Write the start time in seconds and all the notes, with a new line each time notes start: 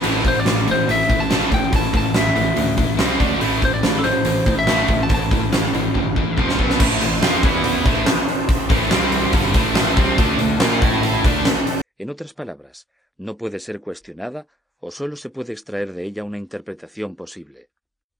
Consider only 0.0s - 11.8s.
0.04 A1 A2 E3 A3, open hi-hat, crash
0.24 A2 E3, kick, open hi-hat
0.28 C5
0.40 D5
0.45 A1 A2 E3, snare, open hi-hat
0.68 A2 E3 C5, open hi-hat
0.87 A1 A2 E3 E5, open hi-hat
1.09 A1 A2 E3, kick, open hi-hat
1.20 A5
1.30 A1 A2 E3 A3, snare, open hi-hat
1.51 A1 A2 E3 G5, kick, open hi-hat
1.72 A1 A2 E3 A5, kick, open hi-hat
1.93 A1 A2 E3 A5, kick, open hi-hat
2.14 A1 A2 E3 E5, snare, open hi-hat
2.36 A1 A2 E3, open hi-hat
2.56 D2 A2 E3, open hi-hat
2.78 A2 E3, kick, open hi-hat
2.97 C2 C3 G3 C4, snare, open hi-hat
3.18 D2 D3 A3 D4, kick, open hi-hat
3.40 A1 A2 E3 A3, open hi-hat
3.62 A2 E3 C5, kick, open hi-hat
3.74 D5
3.83 A1 A2 E3, snare, open hi-hat
3.99 A4
4.04 A2 E3 C5, open hi-hat
4.25 A1 A2 E3, open hi-hat
4.46 A1 A2 E3, kick, open hi-hat
4.59 E5
4.67 A1 A2 E3 A3, snare, open hi-hat
4.88 A1 A2 E3, kick, open hi-hat
5.03 A5
5.09 A1 A2 E3, kick, open hi-hat
5.14 A5
5.31 A1 A2 E3, kick, open hi-hat
5.53 A1 A2 E3, snare, open hi-hat
5.73 A1 A2 E3, open hi-hat
5.94 G1 A2 E3, kick
6.16 A2 E3, kick
6.36 F1 F2 C3 F3, kick
6.49 snare
6.59 B1 B2 F#3 B3, kick
6.70 snare
6.80 A1 A2 E3 A3 E4 C5 A5, kick, crash
7.01 A1 A2 E3, open hi-hat
7.22 F2 F3 C4 F4, snare, open hi-hat
7.43 E2 E3 B3 E4 B4 B5, kick, open hi-hat
7.64 open hi-hat
7.86 A1 A2 E3 A3 C5 A5, kick, open hi-hat
8.06 snare, open hi-hat
8.28 open hi-hat
8.49 kick, open hi-hat
8.70 A1 A2 E3 A3, kick, open hi-hat
8.91 C2 C3 G3 C4 G4 C6, snare, open hi-hat
9.12 open hi-hat
9.31 G1 G2 E4 A5, kick, open hi-hat
9.35 D3 G3
9.54 A1 A2 E3 A3, kick, open hi-hat
9.75 snare, open hi-hat
9.96 C2 C3 G3 C4, kick, open hi-hat
10.17 D2 D3 A3 D4 A4 A5, kick, open hi-hat
10.39 D2 D3 A3, open hi-hat
10.60 A#2 A#3 F4 A#4, snare, open hi-hat
10.80 A2 A3 E4 A4 A5, kick, open hi-hat
11.03 open hi-hat
11.24 D2 D3 A3 D4 A5, kick, open hi-hat
11.45 snare, open hi-hat
11.67 open hi-hat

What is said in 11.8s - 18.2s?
En otras palabras, no puede ser cuestionada o sólo se puede extraer de ella una interpretación posible.